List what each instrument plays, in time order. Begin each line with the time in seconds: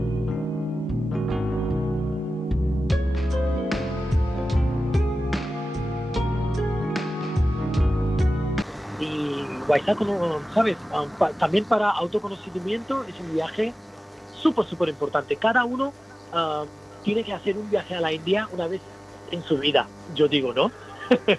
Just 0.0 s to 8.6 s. Already playing: upright bass A#1, tine electric piano D#3 G#3 C#4 D4 F#4 A#4
0.28 tine electric piano D#3 G#3 C#4 D#4
0.89 upright bass A#1
1.12 tine electric piano D#3 G#3 C#4 F#4
1.28 upright bass G#1, tine electric piano D#3 G#3 C#4 F#4
1.70 upright bass B1
2.51 upright bass C2
2.89 upright bass C#2, tine electric piano F#3 B3 E4 G#4, ambient pad C#4 E5 B5 D#6, hollow-body jazz guitar C#5, kick, closed hi-hat
3.15 snare
3.30 hollow-body jazz guitar C5, shaker
3.54 tine electric piano F#3 B3 E4 A#4
3.71 upright bass F1, tine electric piano G3 C4 F4 A4, ambient pad C5 F5 A5 D#6, finger snap, snare, closed hi-hat
4.11 upright bass A1, kick, shaker
4.35 tine electric piano G3 C4 F4 C5
4.50 upright bass A#1, tine electric piano D3, ambient pad A#4 F5 G#5 D6, kick, closed hi-hat
4.54 tine electric piano G#3 C4 F4
4.94 hollow-body jazz guitar G#4, kick, shaker
5.33 finger snap, snare, closed hi-hat
5.74 upright bass A1, shaker
6.13 upright bass A#1, tine electric piano D#3 G#3 C#4 F#4, hollow-body jazz guitar A#4, ambient pad F#5 C#6 D#6, closed hi-hat
6.54 hollow-body jazz guitar G#4, shaker
6.80 tine electric piano D#3 G#3 C#4
6.84 tine electric piano E4
6.90 tine electric piano F#4
6.96 finger snap, snare, closed hi-hat
7.21 snare
7.36 upright bass A#1, kick, shaker
7.59 tine electric piano D#3 G#3 C#4 D#4
7.74 upright bass G#1, tine electric piano D#3 G#3, ambient pad F#5 B5, kick, closed hi-hat
7.78 tine electric piano C#4 F#4, ambient pad G#4
8.19 upright bass B1, hollow-body jazz guitar F#4, kick, shaker
8.58 finger snap, snare, closed hi-hat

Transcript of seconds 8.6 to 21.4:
Y vais a conocer, ¿sabes? Ah, también para autoconocimiento es un viaje súper, súper importante. Cada uno ah, tiene que hacer un viaje a la India una vez en su vida, yo digo, ¿no?